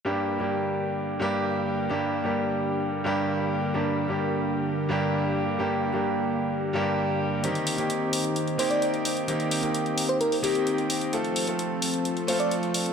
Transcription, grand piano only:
\new Staff \with { instrumentName = "Grand piano" } { \time 4/4 \key g \minor \tempo 4 = 130 <g, g bes d' g'>8. <g, g bes d' g'>4.~ <g, g bes d' g'>16 <g, g bes d' g'>4. | <g, g bes d' g'>8. <g, g bes d' g'>4.~ <g, g bes d' g'>16 <g, g bes d' g'>4. | <g, g bes d' g'>8. <g, g bes d' g'>4.~ <g, g bes d' g'>16 <g, g bes d' g'>4. | <g, g bes d' g'>8. <g, g bes d' g'>4.~ <g, g bes d' g'>16 <g, g bes d' g'>4. |
<ees bes c' ees' g'>8. <ees bes c' ees' g'>4.~ <ees bes c' ees' g'>16 <ees bes c' ees' g'>4. | <ees bes c' ees' g'>8. <ees bes c' ees' g'>4.~ <ees bes c' ees' g'>16 <ees bes c' ees' g'>4. | <a c' f' a'>8. <a c' f' a'>4.~ <a c' f' a'>16 <a c' f' a'>4. | }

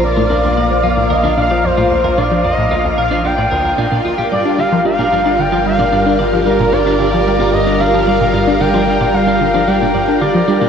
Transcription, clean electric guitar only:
\new Staff \with { instrumentName = "Clean electric guitar" } { \time 4/4 \key g \minor \tempo 4 = 112 r16 bes'16 d'16 d'16 d''16 r16 f'16 r16 bes'16 d'16 d'16 d''16 r16 f'16 r16 bes'16 | d'16 d'16 d''16 r16 f'16 r16 bes'16 d'16 d'16 d''16 bes'16 bes'16 d'16 d'16 f'16 g'16 | d''16 r16 f'16 r16 d'16 d'16 d'16 d''16 r16 f'16 r16 d'16 d'16 d'16 d''16 r16 | f'16 r16 d'16 d'16 d'16 d''16 r16 f'16 r16 d'16 d'16 d'16 d''16 r16 f'16 r16 |
d'16 d'16 d'16 d''16 r16 f'16 r16 d'16 d'16 d'16 d''16 r16 f'16 r16 d'16 d'16 | }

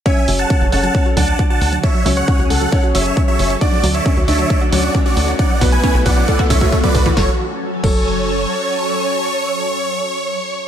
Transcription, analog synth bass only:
\new Staff \with { instrumentName = "Analog synth bass" } { \clef bass \time 4/4 \key fis \minor \tempo 4 = 135 r8 fis,,8 r16 fis,,16 fis,,8 r8 d,8 r8 d,8 | r8 cis,8 r16 cis,16 cis,8 r8 fis,,8 r8 fis,,8 | r8 d,8 r16 d,16 d,8 r8 d,8 r8 d,8 | r8 b,,8 r16 b,,16 b,,8 r8 b,,8 r8 b,,8 |
fis,,16 r4 r16 fis,,4. r4 | r1 | }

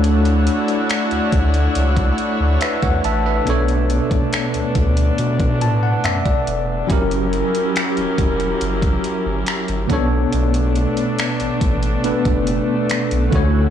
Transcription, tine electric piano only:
\new Staff \with { instrumentName = "Tine electric piano" } { \time 4/4 \key b \minor \tempo 4 = 70 << { r2. <b' e''>16 <cis'' fis''>16 <e'' a''>16 <b' e''>16~ | <b' e''>16 r2 r16 a''16 fis''16 e''16 d''8. | r1 | r1 | } \\ { <a d' e' fis' cis''>2.~ <a d' e' fis' cis''>8 r8 | <b, b d' a' cis''>1 | <fis cis' e' g' ais'>2.~ <fis cis' e' g' ais'>8 <b, b d' a' cis''>8~ | <b, b d' a' cis''>2 <b, b d' a' b'>4. <d a e' fis' cis''>8 | } >> }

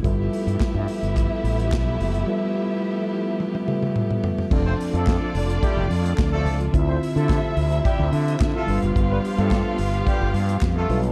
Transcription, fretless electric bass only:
\new Staff \with { instrumentName = "Fretless electric bass" } { \clef bass \time 4/4 \key g \mixolydian \tempo 4 = 108 g,,8 r16 g,16 r16 g,16 r16 g,,8 r16 a,,8 b,,8 fis,,8 | r1 | f,,8 r16 f,8 r16 f,,8 r16 f,,16 f,8 d,8 cis,8 | d,8 r16 d8 r16 d,8 r16 d,16 d8 d16 r16 g,,16 fis,,16 |
g,,8 r16 g,8 r16 g,,8 r16 g,,16 g,8 f,8 b,,8 | }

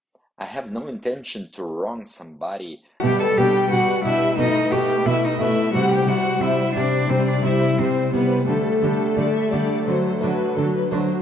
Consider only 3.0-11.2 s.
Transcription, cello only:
\new Staff \with { instrumentName = "Cello" } { \time 4/4 \key c \lydian \tempo 4 = 88 g'16 a'16 g'8 fis'8 e'8 ees'8 g'8 e'16 ees'16 e'8 | fis'16 g'16 fis'8 e'8 d'8 c'16 d'16 e'8 c'8 b8 | a2. r4 | }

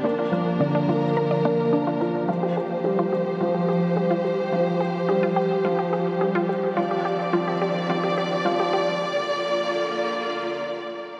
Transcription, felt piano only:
\new Staff \with { instrumentName = "Felt piano" } { \clef bass \time 4/4 \key bes \mixolydian \tempo 4 = 107 bes8 f8 d8 f8 r8 bes8 d'8 f'8 | f8 r8 g8 r8 f8 r8 g8 r8 | f8 r8 g8 r8 f8 r8 g8 r8 | f8 r8 f8 r8 f8 r8 f8 r8 |
r1 | }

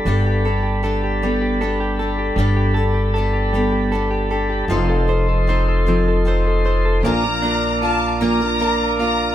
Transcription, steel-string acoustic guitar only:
\new Staff \with { instrumentName = "Steel-string acoustic guitar" } { \time 6/8 \key g \mixolydian \tempo 4. = 52 <g b d' g' a'>8 <d' g' a'>8 <b d' g' a'>8 <g b d' g' a'>8 <b d' g' a'>8 <d' g' a'>8 | <g b d' g' a'>8 <d' g' a'>8 <b d' g' a'>8 <g b d' g' a'>8 <b d' g' a'>8 <d' g' a'>8 | <f c' ees' a' c''>8 <ees' a' c''>8 <c' ees' a' c''>8 <f c' ees' a' c''>8 <c' ees' a' c''>8 <ees' a' c''>8 | \key bes \lydian <bes, f bes d' f' bes'>16 <bes f' bes'>16 <bes d' f' bes'>8 <bes d' f' bes'>8 <bes, f bes d' f' bes'>16 <bes d' f' bes'>16 <bes d' f' bes'>8 <bes d' f' bes'>8 | }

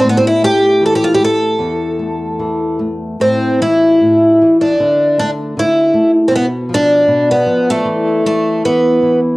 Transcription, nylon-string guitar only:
\new Staff \with { instrumentName = "Nylon-string guitar" } { \clef bass \time 2/4 \key a \minor \tempo 4 = 76 a,8 a8 e8 a8 | e,8 a8 e8 a8 | a,8 e8 a,8 e8 | d8 a8 d8 a8 |
b,8 f8 b,8 f8 | e8 e8 e8 e8 | }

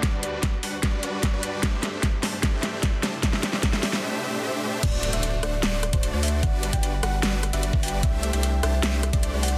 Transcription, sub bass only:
\new Staff \with { instrumentName = "Sub bass" } { \clef bass \time 4/4 \key g \major \tempo 4 = 150 r1 | r1 | r1 | d,,8. d,,8. d,,8 d,,8. d,,8 d,8. |
g,,8. g,,8. g,,8 g,,8. g,,8 g,,8. | c,8. c,8. c,8 c,8. c,8 c,8. | }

